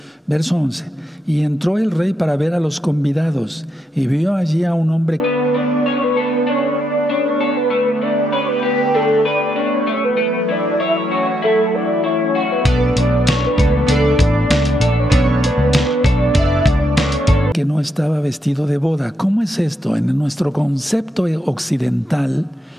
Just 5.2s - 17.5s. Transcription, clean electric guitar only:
X:1
M:4/4
L:1/8
Q:1/4=97
K:Bm
V:1 name="Clean electric guitar"
[B,DA] D c A D2 D A | A, D B G D B D A, | A, E c F E2 E F | B, D c A D2 D A |
B, D2 A D2 D A |]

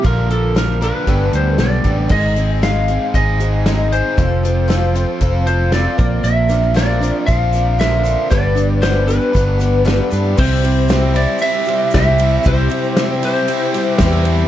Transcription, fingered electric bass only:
X:1
M:4/4
L:1/8
Q:1/4=116
K:C
V:1 name="Fingered electric bass" clef=bass
_B,,,4 G,,, D,, =B,,, A,,, | _A,,,4 A,,,4 | F,,,4 F,,,3 _B,,, | _B,,,4 B,,,4 |
G,,,4 G,,,3 G,, | C,,4 z2 C,,2 | C,, z4 z E,,2 |]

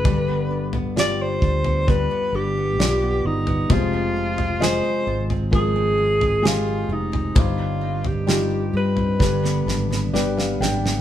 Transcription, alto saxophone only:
X:1
M:4/4
L:1/16
Q:1/4=66
K:Gphr
V:1 name="Alto saxophone"
=B3 z d c3 B2 G4 E2 | F4 c3 z A4 F2 E2 | F3 G3 =B6 z4 |]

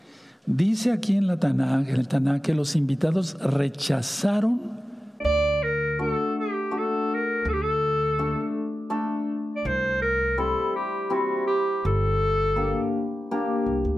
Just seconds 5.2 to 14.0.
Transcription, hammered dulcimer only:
X:1
M:3/4
L:1/8
Q:1/4=82
K:none
V:1 name="Hammered dulcimer"
z2 [A,D^F] z [A,DF] z | z2 [A,DA] z [A,DA] z | z2 [G,CE] z [G,CE] z | z2 [_B,DG] z [B,DG] z |]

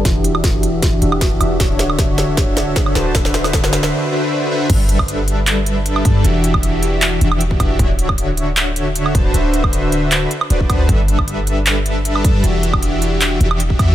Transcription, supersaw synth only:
X:1
M:4/4
L:1/8
Q:"Swing 16ths" 1/4=155
K:D
V:1 name="Supersaw synth"
[E,DFGe]4- [E,DFGe] [E,DFGe]2 [E,DFGe] | [D,DFce]6- [D,DFce] [D,DFB=ca] | [D,DFB=ce]4- [D,DFBce] [D,DFBce]2 [D,DFBce] | [G,DABe]6- [G,DABe] [G,DABa] |
[E,DFGe]4- [E,DFGe] [E,DFGe]2 [E,DFGe] | [D,DFce]6- [D,DFce] [D,DFB=ca] | [D,DFB=ce]4- [D,DFBce] z [D,DFBcd] [D,DFBca] | [G,DABe]6- [G,DABe] [G,DABa] |
[E,DFGe]4- [E,DFGe] [E,DFGe]2 [E,DFGe] |]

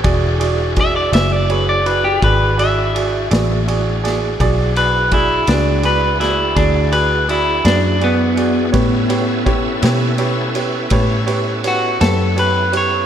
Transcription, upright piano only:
X:1
M:12/8
L:1/8
Q:3/8=55
K:Emix
V:1 name="Upright piano"
[FGd] [FGd] [FGd] [FGd] [FGc] [FGd] [FGd] [FGd] [FGd] [FGd] [FGd] [FGd] | [FGd] [FGd] [FGd] [FGd] [FGd] [FGd] [FGd] [FGd] [FGd] [FGd] [FGd] [FGd] | [=GBc] [GBc] [GBc] [GBc] [GBc] [GBc] [GBc] [GBc] [GBc] [GBc] [GBc] [GBc] |]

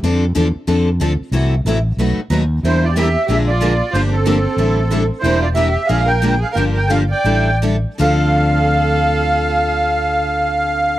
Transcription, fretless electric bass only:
X:1
M:4/4
L:1/8
Q:"Swing" 1/4=184
K:Dm
V:1 name="Fretless electric bass" clef=bass
F,,2 E,, z F,,2 D,, z | C,,2 A,,,2 =B,,, z ^D,,2 | E,,4 B,,,4 | G,,,4 A,,,4 |
E,,,4 B,,,4 | G,,,4 A,,,4 | D,,8- | D,,8 |]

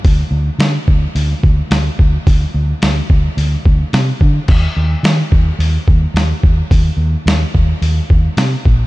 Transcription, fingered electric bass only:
X:1
M:4/4
L:1/8
Q:1/4=108
K:Eblyd
V:1 name="Fingered electric bass" clef=bass
D,, D,, D, D,, D,, D,, D,, D,, | D,, D,, D,, D,, D,, D,, C, D, | E,, E,, E, E,, E,, E,, E,, E,, | E,, E,, E,, E,, E,, E,, C, B,,, |]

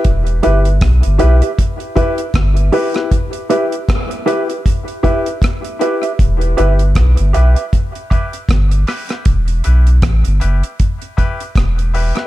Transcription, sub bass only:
X:1
M:4/4
L:1/16
Q:"Swing 16ths" 1/4=78
K:Em
V:1 name="Sub bass" clef=bass
E,,,2 G,,,2 B,,, G,,, B,,, z4 z G,,,2 z2 | z16 | E,,,2 G,,,2 B,,, G,,, B,,, z4 z G,,,2 z2 | E,,,2 B,,,2 A,,, G,,, F,,, z4 z E,,,3 z |]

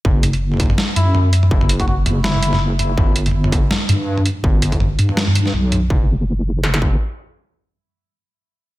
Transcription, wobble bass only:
X:1
M:4/4
L:1/8
Q:"Swing 16ths" 1/4=164
K:Edor
V:1 name="Wobble bass" clef=bass
F,,,4 z F,,3 | F,,,3 F,,,4- F,,, | G,,,4 z G,,3 | G,,,3 G,,3 B,,,2 |
F,,,6 z2 | z8 |]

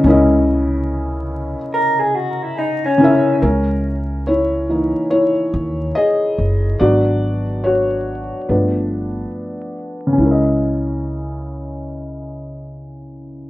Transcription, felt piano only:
X:1
M:4/4
L:1/8
Q:"Swing 16ths" 1/4=71
K:C#dor
V:1 name="Felt piano"
[C,CEAd]3 z4 [C,CEAe] | [CA]2 [Ec]2 [Ec]2 [Gd]2 | [F=d]2 [Fc]2 [=DB]3 z | [C,CEAd]8 |]
V:2 name="Felt piano"
z8 | z3 [E,A,D] z4 | [F,B,=D] z3 [=F,=A,B,]4 | z8 |]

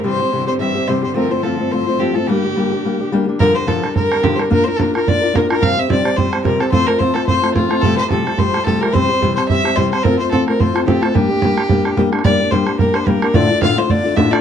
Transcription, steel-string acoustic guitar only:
X:1
M:4/4
L:1/8
Q:"Swing" 1/4=217
K:Gdor
V:1 name="Steel-string acoustic guitar"
[C,E,G,CG] [G,CG] [C,E,G,CG] [G,CG] [E,G,CG] [G,CG] [C,E,G,CG] [G,CG] | [F,A,CF] [A,CF] [F,A,CF] [A,CF] [F,A,CF] [A,CF] [F,A,CF] [A,CF] | [G,B,DG] [B,DG] [G,B,DG] [B,DG] [G,B,DG] [B,DG] [G,B,DG] [B,DG] | [G,,D,F,G,DB] [D,G,DB] [G,,D,F,G,DB] [D,G,DB] [D,G,DB] [D,G,DB] [G,,D,F,G,DB] [D,G,DB] |
[B,DFB] [DFB] [B,DFB] [DFB] [B,DFB] [DFB] [B,DFB] [DFB] | [C,F,G,CG] [G,CG] [C,F,G,CG] [G,CG] [F,G,CG] [G,CG] [C,F,G,CG] [G,CG] | [F,A,CF] [A,CF] [F,A,CF] [A,CF] [F,A,CF] [A,CF] [F,A,CF] [A,CF] | [F,,C,F,G,A,G] [F,G,A,G] [F,,C,F,G,A,G] [F,G,A,G] [F,G,A,G] [F,G,A,G] [F,,C,F,G,A,G] [F,G,A,G] |
[C,E,G,CG] [G,CG] [C,E,G,CG] [G,CG] [E,G,CG] [G,CG] [C,E,G,CG] [G,CG] | [F,A,CF] [A,CF] [F,A,CF] [A,CF] [F,A,CF] [A,CF] [F,A,CF] [A,CF] | [G,B,DG] [B,DG] [G,B,DG] [B,DG] [G,B,DG] [B,DG] [G,B,DG] [B,DG] | [G,B,DG] [B,DG] [G,B,DG] [B,DG] [G,B,DG] [B,DG] [G,B,DG] [B,DG] |
[D,,A,,D,A,DF] [D,A,DF] [D,,A,,D,A,DF] [D,A,DF] [D,A,DF] [D,A,DF] [D,,A,,D,A,DF] [D,A,DF] |]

